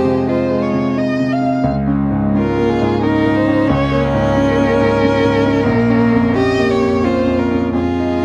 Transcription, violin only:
0.00 0.20 C5 medium
0.28 0.64 C5 medium
0.62 0.99 C#5 medium
0.98 1.34 D#5 medium
1.32 1.66 F5 medium
2.36 2.71 A#4 medium
2.70 3.04 G#4 medium
3.03 3.37 A#4 medium
3.36 3.70 C5 medium
3.69 4.05 C#5 medium
4.03 6.36 A#4 medium
6.37 6.72 D#5 medium
6.71 7.07 C#5 medium
7.05 7.40 C5 medium
7.39 7.74 A#4 medium
7.75 8.25 G#4 medium

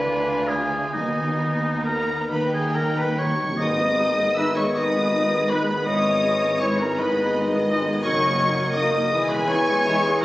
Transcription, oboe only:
0.00 0.49 B4 medium
0.48 0.93 G#4 medium
0.93 1.82 D#4 medium
1.85 2.27 A#4 medium
2.32 2.53 B4 soft
2.54 2.77 G#4 soft
2.75 2.98 A#4 soft
2.97 3.20 B4 soft
3.18 3.59 C#5 medium
3.57 4.37 D#5 medium
4.35 4.54 E5 medium
4.55 4.77 C#5 medium
4.75 5.52 D#5 medium
5.50 5.86 B4 medium
5.86 6.62 D#5 medium
6.60 6.80 C#5 medium
6.78 7.00 A#4 medium
6.98 7.35 B4 medium
8.04 8.76 C#5 medium
8.75 9.31 D#5 medium
9.30 9.49 B4 medium
9.48 10.20 C#5 medium
10.20 10.25 A#4 loud

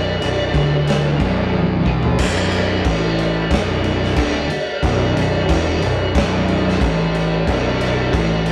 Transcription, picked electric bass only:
0.00 0.17 B0 medium
0.22 0.52 B0 medium
0.54 1.16 D1 medium
1.20 1.82 B0 loud
1.85 2.17 B1 medium
2.19 2.81 B0 loud
2.85 3.47 A1 loud
3.51 4.13 B0 medium
4.16 4.47 D1 medium
4.50 muted picked electric bass stroke soft
4.83 5.14 B0 loud
5.16 5.47 B0 medium
5.49 5.80 E1 medium
5.81 6.12 B0 medium
6.15 6.77 B0 loud
6.81 7.43 A1 loud
7.47 8.09 B0 loud
8.13 8.52 A1 loud

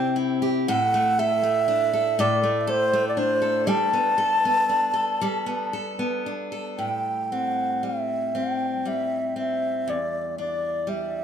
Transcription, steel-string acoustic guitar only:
0.00 0.67 C3 medium
0.00 0.77 C4 medium
0.00 0.15 E4 medium
0.00 0.41 G4 medium
0.16 0.77 E4 medium
0.42 0.67 G4 medium
0.68 2.18 A2 medium
0.68 1.19 A4 medium
0.94 1.43 A3 medium
1.19 1.93 A4 medium
1.43 2.43 A3 medium
1.68 3.16 D4 medium
1.93 2.19 A4 medium
2.19 3.76 A2 medium
2.19 2.67 A4 medium
2.43 2.93 A3 medium
2.67 3.41 A4 medium
2.93 3.93 A3 medium
3.17 4.69 D4 medium
3.42 3.67 A4 medium
3.67 5.21 G3 medium
3.67 4.17 A4 medium
3.93 4.43 B3 medium
4.18 4.93 A4 medium
4.45 5.45 B3 medium
4.69 6.25 D4 medium
4.94 5.22 A4 medium
5.21 7.83 G3 medium
5.21 5.73 A4 medium
5.46 5.98 B3 medium
5.73 6.51 A4 medium
5.99 6.89 B3 medium
6.26 6.89 D4 soft
6.52 7.86 A4 medium
6.79 9.87 A2 medium
7.32 8.34 C4 soft
7.83 8.85 G3 soft
8.35 9.35 C4 soft
8.85 10.87 G3 soft
9.36 9.97 C4 soft
9.88 11.23 E2 medium
10.38 11.23 D4 soft
10.87 11.23 G3 soft

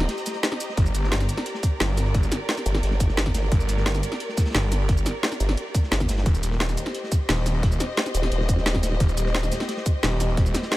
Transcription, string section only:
0.00 6.25 G4 medium
0.00 1.82 C5 medium
0.00 0.77 D#5 medium
0.00 6.26 A#5 medium
0.86 6.26 D5 medium
1.12 6.98 A#4 medium
6.26 10.76 G4 medium
6.53 10.76 C5 medium
6.59 10.76 D#5 medium

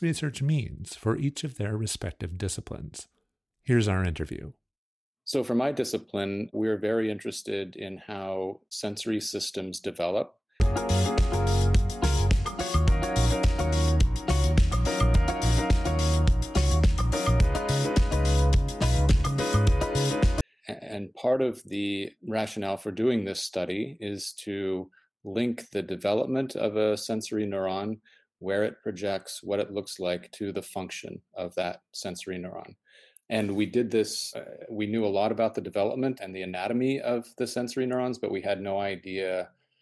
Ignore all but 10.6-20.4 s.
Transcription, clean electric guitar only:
10.76 10.97 F4 loud
10.76 10.97 G#4 medium
10.76 10.98 A#4 loud
11.17 muted clean electric guitar stroke soft
11.32 11.68 F4 medium
11.32 11.68 G#4 medium
11.32 11.68 A#4 medium
12.02 12.24 F4 loud
12.02 12.25 G#4 loud
12.02 12.25 A#4 loud
12.45 muted clean electric guitar stroke medium
12.59 12.93 F4 medium
12.59 12.94 F#4 medium
12.59 12.94 C#5 loud
13.02 13.23 F4 loud
13.02 13.24 F#4 loud
13.02 13.24 C#5 loud
13.44 muted clean electric guitar stroke soft
13.59 13.94 F4 medium
13.59 13.94 F#4 medium
13.59 13.95 C#5 medium
14.28 14.50 F4 loud
14.28 14.51 F#4 medium
14.28 14.51 C#5 loud
14.72 muted clean electric guitar stroke medium
14.85 muted clean electric guitar stroke soft
15.28 15.50 F4 loud
15.28 15.50 F#4 medium
15.28 15.50 C#5 loud
15.71 muted clean electric guitar stroke soft
15.85 16.21 F4 medium
15.85 16.21 F#4 medium
15.85 16.21 C#5 medium
16.55 16.77 F4 loud
16.55 16.78 F#4 loud
16.55 16.78 C#5 loud
16.99 muted clean electric guitar stroke medium
17.12 muted clean electric guitar stroke soft
17.55 17.76 D#4 loud
17.55 17.77 F4 loud
17.55 17.77 B4 loud
17.97 muted clean electric guitar stroke soft
18.11 18.47 D#4 medium
18.11 18.47 F4 medium
18.11 18.48 B4 medium
18.82 19.04 D#4 loud
18.82 19.04 F4 loud
18.82 19.04 B4 loud
19.25 muted clean electric guitar stroke medium
19.38 muted clean electric guitar stroke soft
19.81 20.02 D#4 loud
19.81 20.03 F4 loud
19.81 20.03 B4 loud
20.23 muted clean electric guitar stroke soft

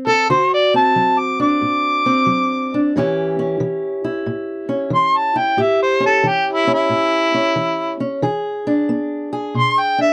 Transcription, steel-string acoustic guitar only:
0.00 0.25 F#3 medium
0.00 0.27 C4 soft
0.07 0.30 A4 medium
0.30 0.91 D3 medium
0.30 2.94 F#4 medium
0.74 2.05 C4 medium
0.96 1.57 F#3 medium
1.40 2.72 D4 medium
1.62 2.23 A2 medium
2.06 2.92 C4 medium
2.26 2.89 F#3 medium
2.74 2.93 D4 soft
2.96 3.56 A2 medium
2.96 3.60 E3 medium
2.96 3.39 C#4 medium
2.96 4.04 E4 medium
2.96 5.57 G4 medium
3.39 4.68 C#4 medium
3.60 4.22 E3 medium
4.04 5.35 E4 medium
4.26 4.88 A2 medium
4.69 5.55 C#4 medium
4.90 5.53 E3 medium
5.36 8.66 E4 medium
5.57 6.19 A2 medium
5.57 8.20 G4 medium
6.00 6.66 C#4 medium
6.24 6.86 E3 medium
6.67 7.33 C#4 medium
6.89 7.52 A2 medium
7.34 7.99 C#4 medium
7.56 8.18 E3 medium
8.00 8.20 C#4 soft
8.22 8.84 E3 medium
8.22 9.32 G#4 medium
8.67 9.97 D4 medium
8.89 9.51 B3 medium
9.33 10.12 G#4 medium
9.54 10.12 B2 medium
9.98 10.12 D4 soft

